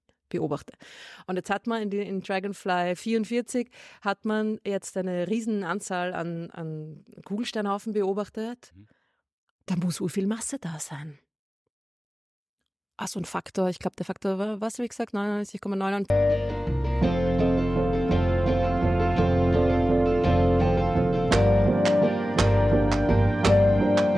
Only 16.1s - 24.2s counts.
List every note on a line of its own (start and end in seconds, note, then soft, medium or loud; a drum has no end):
16.10 16.60 G1 medium
16.10 16.31 G2 medium
16.10 16.31 D3 medium
16.10 16.28 F3 medium
16.10 16.29 A#3 medium
16.10 16.30 D4 medium
16.10 16.30 A#4 medium
16.30 16.49 F3 medium
16.30 16.49 A#3 medium
16.30 16.49 D4 medium
16.30 16.48 A#4 medium
16.49 16.85 F3 soft
16.49 16.85 A#3 medium
16.49 16.83 D4 medium
16.49 16.83 A#4 medium
16.67 16.99 C2 medium
16.84 17.01 F3 soft
16.84 17.03 A#3 soft
16.84 17.03 D4 soft
16.84 17.03 A#4 soft
17.01 17.98 F1 medium
17.01 19.14 F1 medium
17.01 19.14 F2 medium
17.01 21.27 A2 medium
17.01 21.27 C3 medium
17.01 17.29 F3 medium
17.01 21.27 F3 medium
17.01 17.37 F3 medium
17.01 17.30 C4 medium
17.01 19.15 C4 medium
17.01 17.38 C4 medium
17.01 21.27 F4 medium
17.01 17.39 F4 medium
17.01 17.30 A4 medium
17.01 17.39 A4 medium
17.01 17.30 C5 medium
17.38 17.57 F3 medium
17.38 17.66 F3 medium
17.38 17.57 C4 medium
17.38 17.66 C4 medium
17.38 17.57 F4 medium
17.38 17.66 A4 medium
17.38 17.56 A4 medium
17.38 17.66 D#5 medium
17.57 17.94 C4 soft
17.57 17.93 F4 soft
17.57 17.92 A4 medium
17.76 18.02 F3 medium
17.76 18.02 C4 medium
17.76 18.03 A4 medium
17.76 18.03 C5 medium
17.93 18.10 C4 soft
17.93 18.11 F4 soft
17.93 18.11 A4 medium
18.09 18.74 F1 medium
18.09 18.37 F3 medium
18.09 18.45 F3 medium
18.09 18.37 C4 medium
18.09 18.46 C4 medium
18.09 18.46 F4 medium
18.09 18.37 A4 medium
18.09 18.47 A4 medium
18.09 18.38 C5 medium
18.45 18.73 F3 medium
18.45 18.64 F3 medium
18.45 18.73 C4 medium
18.45 18.63 C4 medium
18.45 18.63 F4 medium
18.45 18.73 A4 medium
18.45 18.62 A4 medium
18.45 18.73 C5 medium
18.63 19.00 C4 soft
18.63 19.00 F4 medium
18.63 18.98 A4 medium
18.81 19.14 F1 medium
18.81 19.09 F3 medium
18.81 19.09 C4 medium
18.81 19.09 A4 medium
18.81 19.10 C5 medium
18.99 19.16 C4 soft
18.99 19.16 F4 soft
18.99 19.17 A4 soft
19.16 20.13 F1 medium
19.16 21.28 F1 medium
19.16 21.28 F2 medium
19.16 19.51 F3 medium
19.16 19.45 F3 medium
19.16 19.52 C4 medium
19.16 19.45 C4 medium
19.16 21.29 D4 medium
19.16 19.53 F4 medium
19.16 19.53 A4 medium
19.16 19.45 A4 medium
19.16 19.46 C5 medium
19.52 19.71 F3 medium
19.52 19.80 F3 medium
19.52 19.71 C4 medium
19.52 19.81 C4 medium
19.52 19.69 F4 medium
19.52 19.68 A4 medium
19.52 19.81 A4 medium
19.52 19.81 D5 medium
19.69 20.06 C4 soft
19.69 20.06 F4 medium
19.69 20.04 A4 medium
19.89 20.16 F3 medium
19.89 20.16 C4 medium
19.89 20.16 A4 medium
19.89 20.17 D5 medium
20.05 20.22 C4 soft
20.05 20.23 F4 medium
20.05 20.23 A4 medium
20.23 20.88 F1 medium
20.23 20.58 F3 medium
20.23 20.52 F3 medium
20.23 20.59 C4 medium
20.23 20.52 C4 medium
20.23 20.59 F4 medium
20.23 20.60 A4 medium
20.23 20.52 A4 medium
20.23 20.53 D5 medium
20.59 20.78 F3 medium
20.59 20.87 F3 medium
20.59 20.78 C4 medium
20.59 20.88 C4 medium
20.59 20.77 F4 medium
20.59 20.76 A4 medium
20.59 20.88 A4 medium
20.59 20.88 C5 medium
20.59 20.94 G5 medium
20.77 21.14 C4 soft
20.77 21.13 F4 medium
20.77 21.11 A4 medium
20.95 21.28 F1 medium
20.95 21.22 F3 medium
20.95 21.23 C4 medium
20.95 21.23 A4 medium
20.95 21.23 C5 medium
20.95 21.29 F5 medium
21.13 21.32 C4 soft
21.13 21.32 F4 medium
21.13 21.31 A4 medium
21.31 23.41 G1 medium
21.31 21.64 G1 medium
21.31 22.03 G2 medium
21.31 23.41 G2 medium
21.31 22.03 D3 medium
21.31 21.58 F3 medium
21.31 22.01 F3 medium
21.31 21.58 A#3 medium
21.31 22.01 A#3 medium
21.31 21.58 D4 medium
21.31 22.03 D4 medium
21.31 24.17 F4 medium
21.31 21.58 G4 medium
21.31 24.17 A#4 medium
21.31 21.59 A#4 medium
21.31 22.03 A#4 medium
21.31 23.43 D5 medium
21.31 24.17 G5 medium
21.31 clap medium
21.65 21.93 F3 medium
21.65 21.93 A#3 medium
21.65 21.94 D4 medium
21.65 21.94 G4 medium
21.65 21.94 C5 medium
21.86 clap medium
22.01 22.29 F3 medium
22.01 22.38 F3 medium
22.01 22.29 A#3 medium
22.01 22.37 A#3 medium
22.01 22.29 D4 medium
22.01 22.37 D4 medium
22.01 22.29 G4 medium
22.01 22.29 A#4 medium
22.01 22.36 A#4 medium
22.36 23.02 G1 loud
22.36 23.10 G2 medium
22.36 23.10 D3 medium
22.36 22.64 F3 medium
22.36 23.10 F3 medium
22.36 22.64 A#3 medium
22.36 23.09 A#3 medium
22.36 22.64 D4 medium
22.36 23.08 D4 medium
22.36 22.64 G4 medium
22.36 22.65 A#4 medium
22.36 23.07 A#4 medium
22.36 clap medium
22.71 22.99 F3 medium
22.71 22.99 A#3 medium
22.71 23.00 D4 medium
22.71 23.00 G4 medium
22.71 23.00 A#4 medium
22.92 clap medium
23.08 23.25 G1 loud
23.08 23.35 F3 medium
23.08 23.43 F3 soft
23.08 23.35 A#3 medium
23.08 23.44 A#3 soft
23.08 23.44 D4 medium
23.08 23.36 D4 medium
23.08 23.36 G4 medium
23.08 23.45 A#4 medium
23.08 23.36 A#4 medium
23.43 24.17 G1 medium
23.43 23.76 G1 medium
23.43 24.15 G2 medium
23.43 24.17 G2 medium
23.43 24.16 D3 medium
23.43 23.70 F3 medium
23.43 24.15 F3 medium
23.43 23.71 A#3 medium
23.43 24.15 A#3 medium
23.43 23.71 D4 medium
23.43 24.16 D4 medium
23.43 23.71 G4 medium
23.43 23.72 A#4 medium
23.43 24.16 A#4 medium
23.43 24.17 C5 medium
23.43 clap medium
23.79 24.07 F3 medium
23.79 24.06 A#3 medium
23.79 24.07 D4 medium
23.79 24.07 G4 medium
23.79 24.07 C5 medium
23.98 clap medium